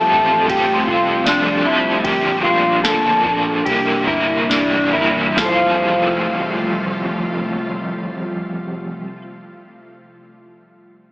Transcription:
Already playing: F3 G3 A3 C4 F4 G4 A4 E5 G5
0.11 A1 C4 F4 A4
0.47 G3 C4 F4 G4 A4 G5, kick, ride
0.73 C6
0.86 C2 C4 F4 A4, kick
1.25 F3 G3 C4 D4 F4 A4, snare, ride, tambourine
1.64 C4 E4 F4 A4
2.04 A#1 A#2 D3 F3 A#3 D4 G4 A#4, kick, ride
2.43 A#3 D4 F4 A#4
2.48 F3
2.84 A#2 D3 F3 A#3 D4 A4, snare, ride, tambourine
2.88 A#4
3.25 A#1 F3 A#3 D4 A#4, kick
3.65 C2 C3 E3 G3 A#3 E4 G4, kick, ride
3.70 A#4
4.07 G1 A#3 E4 A#4, kick
4.49 C3 G3 A#3 D4 E4 A#4, snare, ride, tambourine
4.93 G1 A#3 E4 A#4
5.31 F3
5.36 F1 C3 F3 G3 A3 F4 A4 F5, kick, snare, open hi-hat
5.43 C4 C5
5.48 F4 F5
5.52 A4

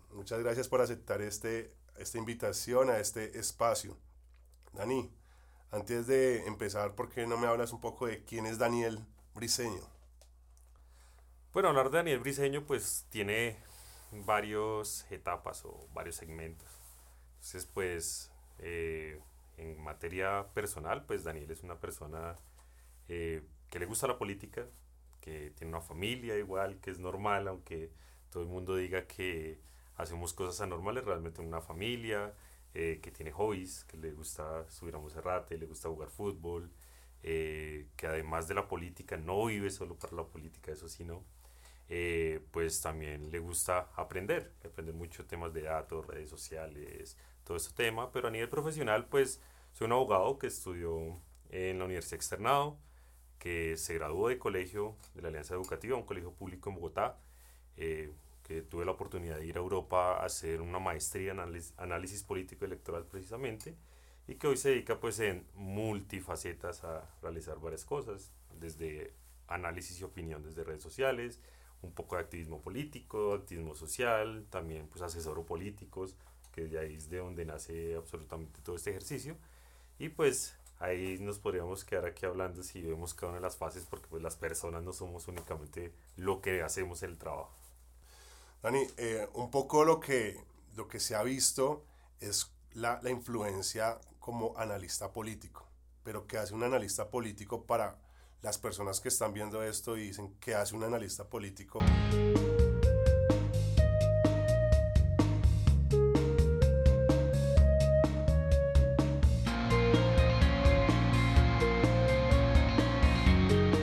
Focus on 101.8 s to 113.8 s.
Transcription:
Already playing: F3 G#3 C#4 G#4 A#4
101.87 G#1, kick, crash
102.11 G#1 G#4, closed hi-hat
102.34 G#1 A#4, snare, closed hi-hat
102.59 A#1, kick, closed hi-hat
102.82 G#1 C5, kick, closed hi-hat
103.06 F#1, kick, closed hi-hat
103.29 G#1, snare, closed hi-hat
103.53 G#1, open hi-hat
103.77 G#1 D#5, kick, closed hi-hat
104.01 G#1 D#5, closed hi-hat
104.24 G#1, snare, closed hi-hat
104.48 A#1, closed hi-hat
104.72 G#1, kick, closed hi-hat
104.95 F#1, kick, closed hi-hat
105.19 G#1, snare, closed hi-hat
105.43 G#1, kick, open hi-hat
105.67 C#2, kick, closed hi-hat
105.90 C#2 G#4, closed hi-hat
106.14 C#2 A#4, snare, closed hi-hat
106.38 D#2, kick, closed hi-hat
106.61 C#2 C5, kick, closed hi-hat
106.86 C2, kick, snare, closed hi-hat
107.09 C#2, snare, closed hi-hat
107.33 C#2 C#5, open hi-hat
107.56 C#2 D#5, kick, closed hi-hat
107.80 C#2, closed hi-hat
108.04 C#2, snare, closed hi-hat
108.28 D#2 C#5, kick, closed hi-hat
108.51 C#2 C#5, kick, closed hi-hat
108.75 C2, kick, snare, closed hi-hat
108.99 C#2, snare, closed hi-hat
109.23 A#1, kick, open hi-hat
109.47 A#2 F3 A#3 C#4 F4 C5, closed hi-hat
109.70 A#1 A#3 C#4 F4 A#4 C5, closed hi-hat
109.93 A#1 A#2 F3 A#3 C#4 F4 A#4 C5, snare, closed hi-hat
110.17 A#1 A#3 C#4 D#4 F4 C5, kick, closed hi-hat
110.30 F4
110.40 A#1 A#3 C#4 F4 C5 C#5, kick, closed hi-hat
110.64 G#1 A#3 C#4 F4 C5, kick, snare, closed hi-hat
110.87 A#1 A#2 F3 A#3 C#4 F4 C5, snare, closed hi-hat
111.12 A#1 A#3 C#4 F4 C5, open hi-hat
111.36 A#1 A#2 F3 A#3 C#4 F4 C5, kick, closed hi-hat
111.58 A#1 A#3 C#4 F4 A#4 C5, closed hi-hat
111.82 A#1 A#2 F3 A#3 C#4 F4 C5, snare, closed hi-hat
112.07 C2 A#3 C#4 F4 C5, closed hi-hat
112.30 A#1 A#3 C#4 F4 C5 C#5, kick, closed hi-hat
112.54 G#1 A#3 C#4 D#4 F4 C5, kick, snare, closed hi-hat
112.69 F4
112.78 A#1 A#2 F3 A#3 C#4 F4 C5, snare, closed hi-hat
113.02 A#1 A#3 C#4 D#4 F4 C5, kick, open hi-hat
113.15 F4
113.26 F#1 F#3 C#4 D#4 A#4, kick, closed hi-hat
113.49 F#1 C#4 D#4 G#4 A#4, closed hi-hat
113.72 F#1 F#3 C#4 D#4 A#4, snare, closed hi-hat

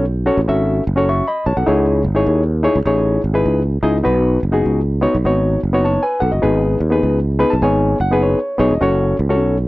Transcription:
Already playing: B1
0.26 C#4 F#4 A4 C#5
0.37 A1
0.48 G#1 C#4 F#4 A4 E5
0.87 F#1
0.96 C#4 F#4 A4 C#5
1.09 E5 C#6
1.28 D#5 B5
1.46 B1 C#5 A5
1.57 B1 A4 F#5
1.66 C#2 D#4 E4 G#4 C#5
2.04 G#1
2.15 D#4 E4 G#4 C#5
2.27 D#2
2.63 D#4 E4 G#4 C#5
2.75 C#2
2.85 A1 D#4 E4 G#4 C#5
3.24 G#1
3.34 D#4 E4 G#4 B4
3.46 C#2
3.83 C#2 D#4 E4 G#4 D#5
4.03 B1 B3 D#4 F#4 B4
4.43 F#1
4.52 B3 D#4 F#4 G#4
4.66 C#2
5.01 B3 D#4 F#4 C#5
5.15 B1
5.25 G#1 B3 D#4 F#4 C#5
5.63 F#1
5.73 B3 D#4 F#4 C#5
5.85 C#5 A5
6.03 B4 G#5
6.20 B1 A4 F#5
6.32 F#1 F#4 D#5
6.42 G#1 B3 D#4 G#4 B4
6.80 D#2
6.90 B3 D#4 G#4 B4
7.03 C#2
7.39 B3 D#4 G#4 B4 B5
7.50 B1 A5
7.62 G#1 B3 D#4 G#4 C#5 G#5
8.00 F#1 F#5
8.11 B3 D#4 G#4 B4
8.23 C#5
8.58 B1 B3 D#4 G#4 C#5 D#5
8.70 E1
8.81 F#1 C#4 F#4 A4 C#5
9.19 C#2
9.29 C#4 F#4 A4 C#5
9.40 B1

